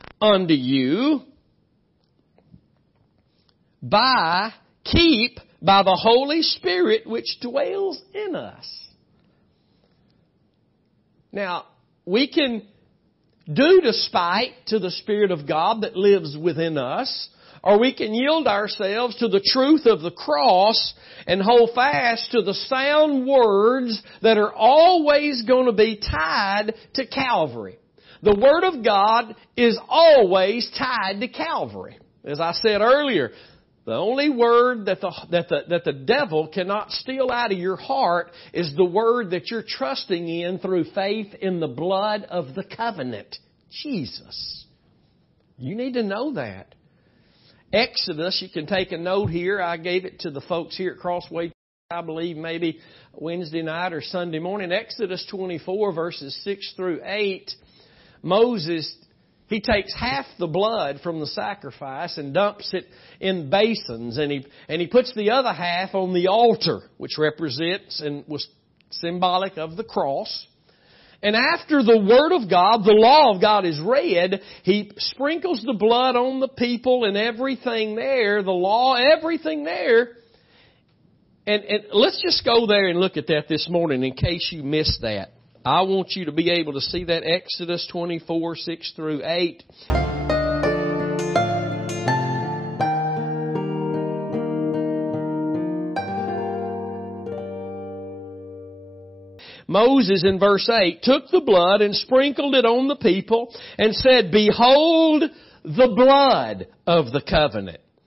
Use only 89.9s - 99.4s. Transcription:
89.95 D3 F5
90.30 D4 D#5
90.63 F3 A4 D5
90.99 D4
91.19 F4
91.36 A2 D4 F5
91.71 D4
91.89 F4
92.06 C3 A5
92.42 D3
92.79 D#3 G5
93.17 A#3
93.55 G3 A#4
93.94 D#4
94.32 D#3 A#3
94.74 D#4
95.13 D#3
95.54 F3
95.96 G2 G5
96.08 G3
96.17 A#3
96.28 F4
96.38 A#4
97.26 A#4
97.32 D5
97.38 G5

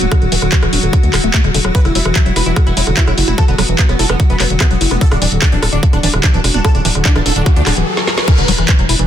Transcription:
Already playing: F#3 F#4
0.01 D1 F#3, closed hi-hat
0.12 D3, kick, cross-stick, closed hi-hat
0.22 D1 D3, closed hi-hat
0.32 D1 E3, open hi-hat
0.42 D1 D3, cross-stick, closed hi-hat
0.52 D3, kick, clap, closed hi-hat
0.63 D1 E3, cross-stick, closed hi-hat
0.73 D1 D4, open hi-hat
0.83 D1 D3, closed hi-hat
0.93 C#3, kick, cross-stick, closed hi-hat
1.03 D2 D3, closed hi-hat
1.14 D1 C#3, cross-stick, clap, open hi-hat
1.24 D1 A3, closed hi-hat
1.34 A3, kick, clap, closed hi-hat
1.44 D1 D3, cross-stick, closed hi-hat
1.54 E1 D3, open hi-hat
1.65 D1 F#3, cross-stick, closed hi-hat
1.75 E3 B4, kick, closed hi-hat
1.85 E1 D3 E4, cross-stick, closed hi-hat
1.95 E1 F#3 E4, open hi-hat
2.05 E1 E3, cross-stick
2.16 E3 E4, kick, clap, closed hi-hat
2.26 E1 F#3 E4, closed hi-hat
2.36 E1 E4 B4, cross-stick, open hi-hat
2.46 E1 E3 E4, closed hi-hat
2.56 D3, kick, cross-stick, closed hi-hat
2.67 E1 E3 E4, closed hi-hat
2.77 E1 F#3 E4, open hi-hat
2.87 E1 D3, cross-stick, closed hi-hat
2.97 E3 E4, kick, clap, closed hi-hat
3.07 E1 F#3 E4, cross-stick, closed hi-hat
3.18 F#1 E4, open hi-hat
3.28 E1 G3 E4, closed hi-hat
3.38 E3 A4, kick, cross-stick, closed hi-hat
3.48 E1 D3 B3, closed hi-hat
3.58 E1 F#3 B3, cross-stick, open hi-hat
3.69 E1 E3, closed hi-hat
3.79 E3 B3, kick, clap, closed hi-hat
3.89 E1 F#3 B3, cross-stick, closed hi-hat
3.99 E1 E4 A4, open hi-hat
4.09 E1 E3 B3, cross-stick, closed hi-hat
4.20 D3, kick, closed hi-hat
4.30 E1 E3 B3, closed hi-hat
4.40 E1 F#3 B3, cross-stick, clap, open hi-hat
4.50 E1 D3, closed hi-hat
4.60 E3 B3, kick, cross-stick, clap, closed hi-hat
4.71 E1 F#3 B3, closed hi-hat
4.81 F#1 E4, open hi-hat
4.91 E1 G3 B3, cross-stick, closed hi-hat
5.01 D3 A4, kick, closed hi-hat, riser
5.11 D1 C#3 D4, cross-stick, closed hi-hat
5.22 D1 E3 D4, open hi-hat
5.32 D1 D3, closed hi-hat
5.42 D3 D4, kick, cross-stick, clap, closed hi-hat
5.52 D1 E3 D4, closed hi-hat
5.62 D1 D4 A4, cross-stick, open hi-hat
5.73 D1 D3 D4, closed hi-hat
5.83 C#3, kick, closed hi-hat
5.93 D1 D3 D4, cross-stick, closed hi-hat
6.03 D1 E3 D4, open hi-hat
6.13 D1 C#3, cross-stick, closed hi-hat
6.24 D3 D4, kick, clap, closed hi-hat
6.34 D1 E3 D4, closed hi-hat
6.44 E1 D4, cross-stick, open hi-hat
6.54 D1 F#3 D4, closed hi-hat
6.65 D3 A4, kick, cross-stick, closed hi-hat
6.75 D1 C#3 D4, closed hi-hat
6.85 D1 E3 D4, open hi-hat
6.95 D1 D3, cross-stick, closed hi-hat
7.05 D3 D4, kick, clap, closed hi-hat
7.16 D1 E3 D4, cross-stick, closed hi-hat
7.26 D1 D4 A4, open hi-hat
7.36 D1 D3 D4, closed hi-hat
7.46 C#3, kick, cross-stick, closed hi-hat
7.56 D2 D3 D4, closed hi-hat
7.67 D1 D3 D4, cross-stick, clap, open hi-hat
7.77 D1 E3, closed hi-hat
7.97 snare
8.07 snare
8.18 snare
8.28 E3 D4, kick, closed hi-hat, crash, impact
8.38 E1 D3, closed hi-hat
8.48 E1 F#3, open hi-hat
8.58 E1 E3, cross-stick, closed hi-hat
8.69 E3, kick, clap, closed hi-hat
8.79 E1 F#3, closed hi-hat
8.89 E1 E4, open hi-hat
8.99 E1 E3, closed hi-hat

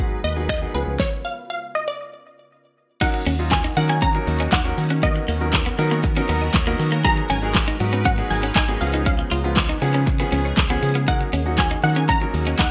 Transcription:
Already playing: G#1 G#3 D#4 F#4 A#4 B4 F#5
0.00 F#3 B3 D#4 G#4
0.24 D#2 D#5
0.36 F#3 B3 D#4 G#4
0.49 D#5, finger snap, kick
0.61 F#3 B3 D#4 G#4
0.74 C#2 C#3 F3 B3 C#4 F4 G#4 B4
0.87 C#2
1.00 C#5, kick, snare
1.25 F5
1.50 F5
1.75 D#5
1.88 D5
3.01 D#3 F#3 A#3 C#4 D#4 F#4 A#4 F#5, kick, closed hi-hat, crash, shaker
3.14 muted clean electric guitar stroke, shaker
3.27 D#2 D#3 C#4, open hi-hat, shaker
3.39 F#3 C#4 D#4 F4, shaker
3.51 G#5, kick, snare, clap, closed hi-hat, shaker
3.64 D#4, shaker
3.77 D#3 F#3 C#4 D#4 A#4 F#5, muted clean electric guitar stroke, open hi-hat, shaker
3.89 C#4 G#5, shaker
4.02 D#3 C#4 A#5, kick, clap, closed hi-hat, shaker
4.15 F#3 C#4 D#4 A#4, muted clean electric guitar stroke, shaker
4.27 D#2 D#3, open hi-hat, shaker
4.40 C#4 D#5, shaker
4.52 D#2 D#4 F#5, kick, snare, clap, closed hi-hat, shaker
4.65 F#3 C#4 D#4 A#4, muted clean electric guitar stroke, shaker
4.78 D#3, open hi-hat, shaker
4.90 C#4 F#4, shaker
5.03 D#3 F#3 B3 D#4 F#4 A#4 D#5, kick, closed hi-hat, shaker
5.16 muted clean electric guitar stroke, shaker
5.28 D#2 D#3 A#3, open hi-hat, shaker
5.41 F#3 B3 D#4 A#4, shaker
5.53 kick, snare, clap, closed hi-hat, shaker
5.66 B3, shaker
5.78 D#3 F#3 B3 D#4 A#4, muted clean electric guitar stroke, open hi-hat, shaker
5.91 A#3 B3, shaker
6.04 D#3, muted clean electric guitar stroke, kick, clap, closed hi-hat, shaker
6.16 F#3 B3 C#4 D#4 A#4, shaker
6.29 D#2 D#3 B3 A#5, open hi-hat, shaker
6.42 D#5, shaker
6.54 D#2 C#5, kick, snare, clap, closed hi-hat, shaker
6.67 F#3 A#3 B3 D#4 A#4, shaker
6.80 D#3, muted clean electric guitar stroke, open hi-hat, shaker
6.92 A#3 A#4, shaker
7.04 F#3 G#3 B3 D#4 G#4 B4 A#5, kick, closed hi-hat, shaker
7.17 muted clean electric guitar stroke, shaker
7.30 G#1 F#3 C#4 G#5, open hi-hat, shaker
7.42 F#3 B3 D#4 G#4, shaker
7.55 kick, snare, clap, closed hi-hat, shaker
7.68 D#4, shaker
7.80 G#2 F#3 B3 D#4 F#4, muted clean electric guitar stroke, open hi-hat, shaker
7.93 B3 C#4, shaker
8.05 F#3 C#4 F#5, kick, clap, closed hi-hat, shaker
8.18 F#3 B3 D#4 G#4, muted clean electric guitar stroke, shaker
8.30 G#1 F#3 G#5, open hi-hat, shaker
8.43 C#4 F#5, shaker
8.55 D#4 G#5, kick, snare, clap, closed hi-hat, shaker
8.68 F#3 B3 D#4 G#4, muted clean electric guitar stroke, shaker
8.81 C#2 C#3 F3 B3 C#4 G#4 F5, open hi-hat, shaker
8.94 D#4 F4, shaker
9.06 C#3 C#4 F5, kick, closed hi-hat, shaker
9.19 muted clean electric guitar stroke, shaker
9.31 C#2 C#3 F4, open hi-hat, shaker
9.44 F3 B3 C#4 F4, shaker
9.56 kick, snare, clap, closed hi-hat, shaker
9.69 D#4, shaker
9.81 C#3 F3 B3 C#4 G#4, muted clean electric guitar stroke, open hi-hat, shaker
9.94 B3 C#4, shaker
10.07 C#3, muted clean electric guitar stroke, kick, clap, closed hi-hat, shaker
10.19 F3 B3 C#4 G#4, shaker
10.32 C#2 C#3 C#4, open hi-hat, shaker
10.45 C#5, shaker
10.57 C#2, kick, snare, clap, closed hi-hat, shaker
10.70 F3 B3 C#4 G#4, shaker
10.83 C#3, muted clean electric guitar stroke, open hi-hat, shaker
10.95 B3 F4, shaker
11.08 D#3 F#3 A#3 C#4 D#4 F#4 A#4 F#5, kick, closed hi-hat, shaker
11.21 muted clean electric guitar stroke, shaker
11.33 D#2 D#3 C#4, open hi-hat, shaker
11.46 F#3 C#4 D#4 F#4, shaker
11.58 G#5, kick, snare, clap, closed hi-hat, shaker
11.71 D#4, shaker
11.83 D#3 F#3 C#4 D#4 F#4 F#5, muted clean electric guitar stroke, open hi-hat, shaker
11.96 C#4 G#5, shaker
12.09 D#3 C#4 A#5, kick, clap, closed hi-hat, shaker
12.21 F#3 C#4 D#4 A#4, muted clean electric guitar stroke, shaker
12.34 D#2 D#3, open hi-hat, shaker
12.47 C#4 D#5, shaker
12.59 D#2 D#4 F#5, kick, snare, clap, closed hi-hat, shaker

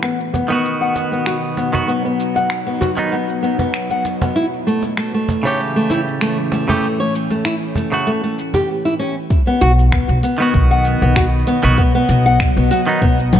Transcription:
Already playing: B2 F#3 B4
0.03 B3, finger snap, shaker
0.20 shaker
0.26 D#4
0.33 B3, cajon bass, shaker
0.48 D#3 B3 F#4, cajon slap, shaker
0.65 shaker
0.81 F#5, shaker
0.96 cajon slap, shaker
1.12 B3, shaker
1.26 F#4, finger snap, shaker
1.44 shaker
1.57 B3, cajon slap, shaker
1.64 F#5
1.73 D#3 B3 F#4, cajon bass, shaker
1.88 B3, shaker
2.05 B3, shaker
2.20 shaker
2.36 F#5, cajon slap, shaker
2.50 finger snap, shaker
2.67 B3, shaker
2.81 F#4, cajon bass, shaker
2.97 D#3 B3 D#4, cajon slap, shaker
3.12 B3, shaker
3.30 shaker
3.43 B3, shaker
3.59 B3, cajon bass, shaker
3.74 finger snap, shaker
3.90 F#5, cajon slap, shaker
4.05 cajon slap, shaker
4.22 B3, cajon bass, shaker
4.35 A2 E4, shaker
4.53 shaker
4.67 E3 A3 C#4, shaker
4.83 cajon slap, shaker
4.97 A3, finger snap, shaker
5.14 A3, shaker
5.29 cajon bass, shaker
5.43 C#3 A3 C#5, cajon slap, shaker
5.47 G4
5.60 shaker
5.76 A3, shaker
5.90 E4, cajon slap, shaker
6.08 shaker
6.21 A3, finger snap, shaker
6.39 shaker
6.47 G5
6.52 A3, cajon slap, shaker
6.68 C#3 A3 G4, cajon bass, shaker
6.84 shaker
7.00 C#5, shaker
7.15 shaker
7.30 A3, cajon slap, shaker
7.45 E4, finger snap, shaker
7.63 shaker
7.75 A3, cajon bass, shaker
7.92 C#3 A3 F#4, cajon slap, shaker
8.07 A3, shaker
8.23 A3, shaker
8.39 shaker
8.54 G4, cajon bass, shaker
8.85 E4
8.99 C#4
9.30 B2, kick, shaker
9.47 B3
9.61 B1 F#4, closed hi-hat, shaker
9.67 D#5
9.79 shaker
9.92 B3, finger snap, kick, shaker
9.96 F#3
10.09 B1
10.23 B3, closed hi-hat, shaker
10.38 D#3 B3, shaker
10.42 F#4
10.54 B1, kick, shaker
10.69 F#5, shaker
10.75 B4
10.85 closed hi-hat, shaker
11.02 B1 B3, shaker
11.16 F#4, finger snap, kick, shaker
11.47 B3, closed hi-hat, shaker
11.63 B1 D#3 B3 F#4, shaker
11.78 B3, kick, shaker
11.95 B3
12.09 B1, closed hi-hat, shaker
12.26 F#5, shaker
12.40 finger snap, kick, shaker
12.57 B1 B3
12.71 F#4, closed hi-hat, shaker
12.87 D#3 B3 D#4, shaker
13.02 B1 B3, kick, shaker
13.19 shaker
13.33 B3, closed hi-hat, low conga, shaker

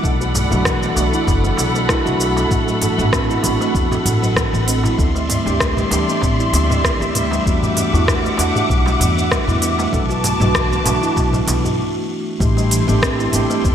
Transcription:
Already playing: F#5
0.03 B1 A3 D4 A4 D5 B5, kick, darbuka ka, cabasa
0.20 F#4, darbuka ka, cabasa
0.35 A3, darbuka tek, darbuka dum, cabasa
0.50 B1 F#3 A3 D4 F#4, darbuka ka, darbuka dum, cabasa
0.65 E3, kick, cross-stick, cabasa
0.82 B3, cabasa
0.94 B1 A3 B3 D4, darbuka tek, cabasa
0.98 F#4
1.13 E4, darbuka ka, cabasa
1.27 F#1 B3, kick, darbuka tek, cabasa
1.44 A3, cabasa
1.57 B1 A3, darbuka ka, darbuka tek, cabasa
1.75 A3, cabasa
1.88 A3 D4 E4 F#4, kick, cross-stick, cabasa
2.05 B1 A3 D4 F#4, cross-stick, cabasa
2.20 A4, cabasa
2.37 B3, darbuka tek, cabasa
2.50 A1 A3 D4 F#4, kick, mid tom, cabasa
2.67 F#3, cabasa
2.82 E3, open hi-hat, darbuka dum, cabasa
2.98 A1 A3 B3 D4 F#4, mid tom, darbuka dum, cabasa
3.12 C4, kick, cross-stick, cabasa
3.30 E4, cabasa
3.42 A1 A3 B3 D4 F#4, mid tom, open hi-hat, darbuka tek, cabasa
3.61 A3, cabasa
3.75 E2 A3, kick, cabasa
3.91 F#4, mid tom, darbuka tek, cabasa
4.05 A1 A3, open hi-hat, darbuka ka, darbuka dum, cabasa
4.22 F#3, cabasa
4.36 E3, kick, cross-stick, mid tom, cabasa
4.53 A1 B3, darbuka ka, cabasa
4.67 C4, open hi-hat, cabasa
4.83 E4, mid tom, darbuka ka, darbuka tek, cabasa
4.97 D2 G3 A3 B3 D4 A4 D5 E5 C6, kick, darbuka ka, cabasa
5.15 A3, darbuka ka, cabasa
5.29 A3, mid tom, open hi-hat, darbuka tek, darbuka dum, cabasa
5.45 D2 A3 D4 G4, darbuka ka, darbuka dum, cabasa
5.60 A3, kick, cross-stick, cabasa
5.77 G3, mid tom, cabasa
5.89 D2 E3 A3 D4, open hi-hat, darbuka tek, cabasa
5.93 G4
6.08 B3, darbuka ka, cabasa
6.21 A1 C4, kick, mid tom, darbuka tek, cabasa
6.39 E4, cabasa
6.52 D2 B3, open hi-hat, darbuka ka, darbuka tek, cabasa
6.70 A3, mid tom, cabasa
6.84 A3, kick, cross-stick, cabasa
7.00 D2 G4, cross-stick, cabasa
7.15 A3, mid tom, open hi-hat, cabasa
7.31 G3, darbuka tek, cabasa
7.45 E2 E3 A3 D4 F#4 F#5 D6, kick, cabasa
7.63 B3, mid tom, cabasa
7.77 B3, open hi-hat, darbuka dum, cabasa
7.93 E2 A3 D4 E4 F#4, darbuka dum, cabasa
8.08 B3, kick, cross-stick, mid tom, cabasa
8.24 A3, cabasa
8.36 E2 A3 D4, open hi-hat, darbuka tek, cabasa
8.40 F#5
8.55 G4, mid tom, cabasa
8.69 B1 A3, kick, cabasa
8.86 G3, darbuka tek, cabasa
9.00 E2 E3, mid tom, open hi-hat, darbuka ka, darbuka dum, cabasa
9.17 B3, cabasa
9.31 B3, kick, cross-stick, cabasa
9.47 E2 E4, mid tom, darbuka ka, cabasa
9.62 B3, open hi-hat, cabasa
9.78 A3, darbuka ka, darbuka tek, cabasa
9.92 B1 A3 D4 F#4 A4 B4 A5 D6, kick, mid tom, darbuka ka, cabasa
10.09 F#4, darbuka ka, cabasa
10.24 A3, open hi-hat, darbuka tek, darbuka dum, cabasa
10.40 B1 F#3 A3 D4 F#4, mid tom, darbuka ka, darbuka dum, cabasa
10.54 E3, kick, cross-stick, cabasa
10.71 B3, cabasa
10.84 B1 A3 B3 D4, mid tom, open hi-hat, darbuka tek, cabasa
10.88 F#4
11.02 E4, darbuka ka, cabasa
11.16 B1 B3, kick, darbuka tek, cabasa
11.33 A3, mid tom, cabasa
11.47 B1 A3, open hi-hat, darbuka ka, darbuka tek, cabasa
11.64 F#4, darbuka dum, cabasa
12.40 A1 A3 D4 E4 G4 A4 G5 C6, kick, mid tom, cabasa
12.57 G3, cabasa
12.71 E3, open hi-hat, cabasa
12.87 A1 A3 B3 D4 G4, mid tom, cabasa
13.02 C4, kick, cross-stick, cabasa
13.19 E4, cabasa
13.31 A1 A3 B3 D4 G4, mid tom, open hi-hat, cabasa
13.50 A3, cabasa
13.64 E2 A3, kick, cabasa

